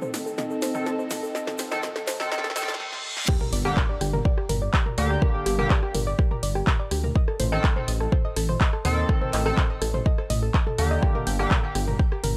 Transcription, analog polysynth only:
0.75 D#3 C4 A4
1.71 D#3 C4 A4
2.20 D#3 C4 A4
2.32 D#3 C4 A4
2.56 D#3 C4 A4
3.65 D3 A#3 G4
4.98 D3 A#3 G4
5.59 D3 A#3 G4
7.52 D#3 C4 A4
8.85 D#3 C4 A4
9.46 D#3 C4 A4
10.78 D3 A#3 G4
11.39 D3 A#3 G4

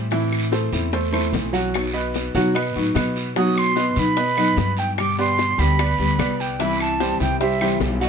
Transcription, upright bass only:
Already playing: A2
0.73 E2
1.33 B1
2.35 B2
2.76 A2
2.96 B2
3.97 B2
4.57 G2
5.58 D2
5.99 D2
6.19 C2
7.20 C2
7.80 B1

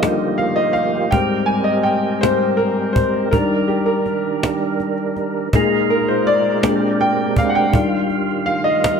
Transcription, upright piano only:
Already playing: D#3 G3 D4 D#5
0.03 D3 D#3 G3
0.38 F5
0.56 D#5
0.73 F5
1.11 G#2 G3 C4 G5
1.46 G#5
1.64 D#5
1.83 G5
2.21 G#2 G3 C4 C5
2.57 A#4
2.93 C5
3.31 D#3 G3 D4 A#4
3.68 G4
3.86 A#4
5.53 A#2 G#3 D#4 G#4
5.90 A#4
6.08 C5
6.27 D5
6.63 A#2 G#3 D4
7.01 G5
7.38 F5
7.49 F#5
7.55 G5
7.73 D#3 G3 D4
8.46 F5
8.64 D#5

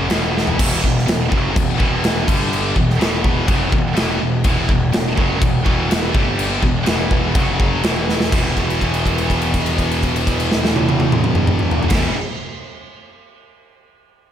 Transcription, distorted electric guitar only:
0.09 E2 B2 E3
0.58 E2 B2 E3
0.83 E2 B2
1.06 E2 B2
1.29 F#2 C#3 F#3
1.53 E2 B2
1.78 E2 B2 E3
2.26 G2 D3 G3
2.76 E2 B2
2.99 E2 B2 E3
3.46 F#2 C#3 F#3
3.71 E2 B2
3.95 E2 B2 E3
4.20 E2 B2
4.44 E2 B2 E3
4.68 E2 B2
4.92 E2 B2
5.15 F#2 C#3 F#3
5.40 E2 B2
5.64 E2 B2 E3
6.12 G2 D3 G3
6.62 E2 B2
6.86 E2 B2 E3
7.34 F#2 C#3 F#3
7.82 E2 B2 E3
8.31 E2 B2
8.35 E3
11.88 E2 B2
11.93 E3

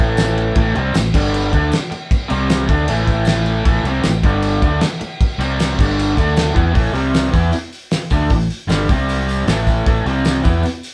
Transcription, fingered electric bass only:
Already playing: A1
0.55 A1
0.77 C2
0.96 A1
1.15 G1
1.53 D2
1.91 muted fingered electric bass stroke
2.31 C2
2.69 D2
2.89 A1
3.65 A1
3.84 C2
4.04 A1
4.23 G1
4.63 D2
5.01 muted fingered electric bass stroke
5.38 C2
5.79 G1
6.17 D2
6.56 E2
6.75 A1
6.93 C2
7.34 E2
7.54 muted fingered electric bass stroke
8.11 D2
8.31 A1
8.67 G1
8.89 C2
9.47 A1
9.86 A1
10.06 C2
10.46 E2
10.65 muted fingered electric bass stroke

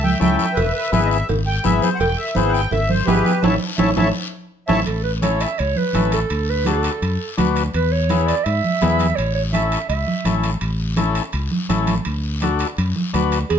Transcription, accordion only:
0.02 E5 G5
0.19 E5 G5
0.38 E5 G5
0.53 B4 E5
0.73 B4 E5
0.92 B4 E5
1.05 D#5
1.10 E5
1.47 G5
1.64 E5
1.82 C5
1.95 F#5
2.00 G5
2.17 E5
2.36 C5
2.49 F#5 G5
2.72 E5
2.90 C5
3.06 G4 B4
3.42 C#5 E5 A5
3.77 C#5 E5 A5
3.98 C#5 E5 A5
4.68 C#5 E5 A5

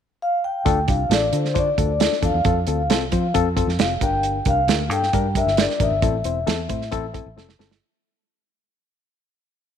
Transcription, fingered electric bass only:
0.66 D2
0.88 C2
1.09 A1
1.33 D3
1.78 D2
2.22 E2
2.34 E2
2.45 F2
2.68 D2
2.90 C2
3.12 F3
3.35 F2
3.67 F2
3.78 F1
4.01 G1
4.46 C2
4.67 D2
4.90 G2
5.13 G2
5.46 G1
5.80 A1
5.91 G1
6.02 A1
6.25 E1
6.47 E2
6.69 A2
6.92 A1
7.26 A1
7.37 F1
7.59 G1

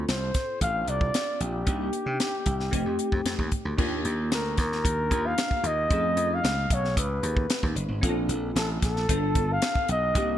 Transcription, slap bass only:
0.08 C2
0.61 A1
0.88 C2
1.40 A#1
1.67 C2
2.06 C3
2.46 C2
2.73 F1
2.85 F2
3.12 F2
3.25 F2
3.39 D#2
3.65 D2
3.78 D#2
4.05 D#2
4.31 D2
4.58 D#2
4.84 D#2
5.11 D#2
5.63 D#2
5.90 F2
6.17 F2
6.43 C#2
6.70 B1
6.97 C#2
7.23 D#2
7.63 D#2
7.75 F#1
7.88 G#1
8.03 A#1
8.29 A#1
8.55 A1
8.83 A#1
9.09 G1
9.35 G1
9.89 B1
10.15 C2

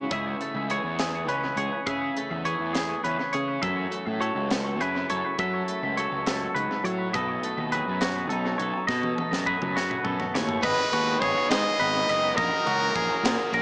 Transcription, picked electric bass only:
0.11 C#2
0.54 C#2
0.84 E2
1.28 C#2
1.56 C#2
1.86 C#3
2.31 E2
2.59 E2
3.05 E2
3.34 C#3
3.62 F#2
4.07 A2
4.35 C#2
4.81 F#2
5.11 F#2
5.39 F#3
5.83 C#2
6.12 C#2
6.55 C#2
6.84 F#3
7.14 B1
7.58 D#2
7.88 F#2
8.31 B1
8.59 B1
8.89 B2
9.31 F#2
9.62 F#2
10.05 F#2
10.35 D#2
10.64 G#1
10.93 D#2
11.21 G#1
11.50 G#2
11.80 G#1
12.09 F#1
12.38 A#1
12.67 C#2
12.96 A#1
13.23 A#2
13.53 A#1

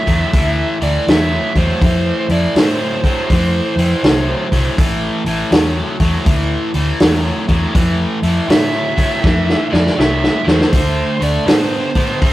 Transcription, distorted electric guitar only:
0.06 A2 F#3
0.33 A2 E3
0.81 A2 E3
1.08 A2 F#3
1.56 A2 F#3
1.83 A2 E3
2.30 A2 E3
2.56 A2 F#3
3.05 A2 F#3
3.32 A2 E3
3.78 A2 E3
4.04 A2 F#3
4.52 A2 F#3
4.79 A2 E3
5.26 A2 E3
5.52 A2 F#3
6.00 A2 F#3
6.27 A2 E3
6.75 A2 E3
7.01 A2 F#3
7.48 A2 F#3
7.74 A2 E3
8.23 A2 E3
8.48 A2 F#3
8.96 A2 F#3
9.21 A2 E3
9.69 A2 E3
9.96 A2 F#3
10.44 A2 F#3
10.71 D3 A3
11.19 D3 A3
11.46 D3 B3
11.96 D3 B3
12.21 D3 A3

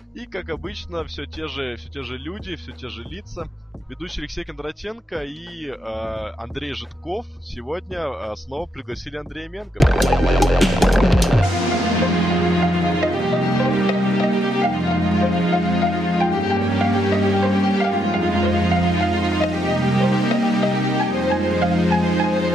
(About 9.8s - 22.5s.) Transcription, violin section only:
11.42 F5
11.52 F4
11.62 F4
11.72 F5
11.82 F4
11.92 F4
12.02 C5
12.12 F4
12.22 F4
12.32 F5
12.42 F4
12.52 F4
12.62 F5
12.73 F4
12.82 F4
12.93 F4
13.02 D#5
13.12 G4
13.22 G4
13.32 D#5
13.42 G4
13.53 G4
13.62 C5
13.72 G4
13.82 G4
13.92 D#5
14.02 G4
14.12 G4
14.22 D#5
14.32 G4
14.42 G4
14.52 G4
14.62 F5
14.72 F4
14.82 F4
14.92 F5
15.02 F4
15.12 F4
15.22 C5
15.32 F4
15.42 F4
15.52 F5
15.62 F4
15.72 F4
15.82 F5
15.92 F4
16.02 F4
16.12 F4
16.22 G5
16.32 G4
16.42 G4
16.52 G5
16.62 G4
16.72 G4
16.82 F5
16.92 G4
17.02 G4
17.12 D#5
17.22 G4
17.32 G4
17.42 C5
17.52 G4
17.62 G4
17.72 G4
17.82 F5
17.93 F4
18.02 F4
18.12 F5
18.22 F4
18.32 F4
18.42 C5
18.53 F4
18.62 F4
18.73 F5
18.82 F4
18.93 F4
19.02 F5
19.13 F4
19.22 F4
19.33 F4
19.42 D#5
19.53 G4
19.62 G4
19.72 D#5
19.82 G4
19.92 G4
20.02 C5
20.13 G4
20.22 G4
20.33 D#5
20.42 G4
20.53 G4
20.62 D#5
20.72 G4
20.82 G4
20.92 G4
21.02 G#5
21.12 C5
21.22 C5
21.32 G#5
21.42 C5
21.52 C5
21.62 F5
21.72 C5
21.82 C5
21.92 G#5
22.02 C5
22.12 C5
22.22 G#5
22.32 C5
22.42 C5

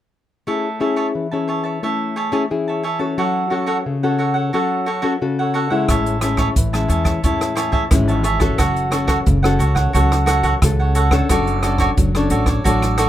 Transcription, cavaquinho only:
0.47 C#5 E5 A5
0.80 G#4 C#5 E5 A5
0.96 G#4 C#5 E5 A5
1.31 C#5 E5 A5
1.48 G#4 C#5 E5 A5
1.64 C#5 E5 A5
1.83 C#5 E5 A5
2.16 G#4 C#5 E5 A5
2.32 G#4 C#5 E5 A5
2.68 C#5 E5 A5
2.83 G#4 C#5 E5 A5
2.99 C#5 E5 A5
3.18 F#4 A4 C#5 F#5
3.50 F#4 A4 C#5 F#5
3.66 F#4 A4 C#5 F#5
4.03 A4 C#5 F#5
4.18 F#4 A4 C#5 F#5
4.34 A4 C#5 F#5
4.53 F#4 A4 C#5 F#5
4.86 F#4 A4 C#5 F#5
5.02 F#4 A4 C#5 F#5
5.39 A4 C#5 F#5
5.54 F#4 A4 C#5 F#5
5.70 A4 C#5 F#5
5.89 C#5 E5 A5
6.21 G#4 C#5 E5 A5
6.38 G#4 C#5 E5 A5
6.73 C#5 E5 A5
6.88 G#4 C#5 E5 A5
7.04 C#5 E5 A5
7.24 C#5 E5 A5
7.55 G#4 C#5 E5 A5
7.72 G#4 C#5 E5 A5
8.08 C#5 E5 A5
8.23 G#4 C#5 E5 A5
8.39 C#5 E5 A5
8.58 F#4 A4 C#5 F#5
8.91 F#4 A4 C#5 F#5
9.07 F#4 A4 C#5 F#5
9.43 A4 C#5 F#5
9.59 F#4 A4 C#5 F#5
9.75 A4 C#5 F#5
9.93 F#4 A4 C#5 F#5
10.26 F#4 A4 C#5 F#5
10.43 F#4 A4 C#5 F#5
10.79 A4 C#5 F#5
10.95 F#4 A4 C#5 F#5
11.11 A4 C#5 F#5
11.30 F#4 A4 C#5 D5
11.63 F#4 A4 C#5 D5
11.80 F#4 A4 C#5 D5
12.15 A4 C#5 D5
12.31 F#4 A4 C#5 D5
12.46 A4 C#5 D5
12.64 F#4 A4 C#5 D5
12.97 F#4 A4 C#5 D5

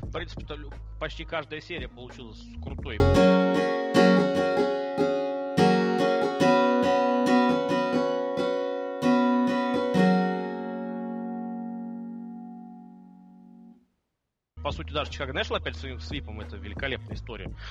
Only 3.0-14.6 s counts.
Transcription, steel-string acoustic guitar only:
Already playing: F#4 G#4
3.00 C#4
3.14 F#3 A#3 C#4 F#4 G#4
3.54 A#3 C#4 F#4 G#4
3.94 F#3 A#3 C#4 F#4 G#4
4.17 C#4 F#4 G#4
4.35 A#3 C#4 F#4 G#4
4.57 C#4 F#4 G#4
4.98 C#4 F#4 G#4
5.57 F#3 A#3 C#4 F#4 G#4
5.98 A#3 C#4 F#4 G#4
6.21 C#4 F#4 G#4
6.40 B3 C#4 F#4 B4
6.82 B3 C#4 F#4 B4
7.26 B3 C#4 F#4 B4
7.49 C#4 F#4 B4
7.69 B3 C#4 F#4 B4
7.92 C#4 F#4 B4
8.37 C#4 F#4 B4
9.02 B3 C#4 F#4 B4
9.47 B3 C#4 F#4 B4
9.74 C#4 F#4 B4
9.94 F#3 A#3 C#4 F#4
9.99 G#4

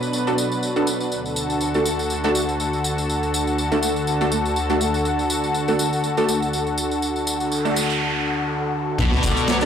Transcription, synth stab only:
0.27 B3 D4 F#4 A4
0.76 B3 D4 F#4 A4
1.75 A3 D4 F#4 A4
2.24 A3 D4 F#4 A4
3.72 A3 D4 F#4 A4
4.21 A3 D4 F#4 A4
4.70 A3 D4 F#4 A4
5.68 A3 D4 F#4 A4
6.17 A3 D4 F#4 A4
7.65 A3 D4 F#4 A4
9.62 B3 D4 F#4 A4

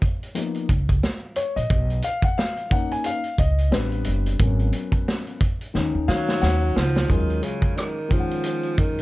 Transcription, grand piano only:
0.35 F3 A#3 B3 D#4
1.36 C#5
1.56 D#5
2.04 F5
2.24 F#5
2.38 F5
2.70 A#3 C#4 D#4 F#5
2.92 G#5
3.06 F5
3.39 D#5
3.71 G3 B3 C4 D4 B4
4.39 F#3 B3 C#4 A#4
5.74 D#3 C#4 D#4
6.08 F5
6.42 F#5
7.08 F#3 G#3 C#4 F4
8.09 D#3 G#3 C#4 F4
8.19 F#5

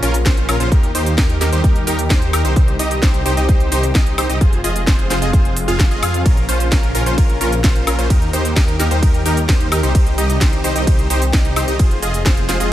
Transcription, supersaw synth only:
0.03 C#4 F4 A#4
0.26 C#4 F4 C5
0.49 C#4 F4 A#4
0.60 C#4 F4 C5
0.72 D#4 G4 A#4
0.95 D#4 G4 C5
1.18 D#4 G4 A#4
1.41 D#4 G4 A#4
1.52 D#4 G4 C5
1.64 D#4 G4 A#4
1.87 D#4 G4 A#4
2.10 D#4 G4 C5
2.33 D#4 G4 A#4
2.45 D#4 G4 C5
2.56 G4
2.79 D#4 G4 D#5
3.02 D#4 G4 C5
3.26 D#4 G4 C5
3.37 D#4 G4 D#5
3.49 D#4 G4 C5
3.72 D#4 G4 C5
3.95 D#4 G4 D#5
4.18 D#4 G4 C5
4.29 D#4 G4 D#5
4.41 F4 G#4 C5
4.64 F4 G#4 D#5
4.87 F4 G#4 C5
5.10 F4 G#4 C5
5.22 F4 G#4 D#5
5.33 F4 G#4 C5
5.68 F4 G#4 F5
5.91 F4 G#4 D#5
6.02 F4 G#4 F5
6.26 C#4 F4 A#4
6.49 C#4 F4 C5
6.72 C#4 F4 A#4
6.95 C#4 F4 A#4
7.06 C#4 F4 C5
7.18 A#4
7.41 C#4 F4 A#4
7.64 C#4 F4 C5
7.87 C#4 F4 A#4
7.99 C#4 F4 C5
8.10 D#4 G4 A#4
8.33 D#4 G4 C5
8.56 D#4 G4 A#4
8.79 D#4 G4 A#4
8.91 D#4 G4 C5
9.03 D#4 G4 A#4
9.26 D#4 G4 A#4
9.49 D#4 G4 C5
9.72 D#4 G4 A#4
9.83 D#4 G4 C5
9.95 D#4 G4 C5
10.18 D#4 G4 D#5
10.41 G4 C5
10.64 D#4 G4 C5
10.76 D#4 G4 D#5
10.87 D#4 G4 C5
11.10 D#4 G4 C5
11.33 D#4 G4 D#5
11.56 D#4 G4 C5
11.68 D#4 G4 D#5
11.79 F4 G#4 C5
12.02 F4 G#4 D#5
12.25 F4 G#4 C5
12.49 F4 G#4 C5
12.60 F4 G#4 D#5

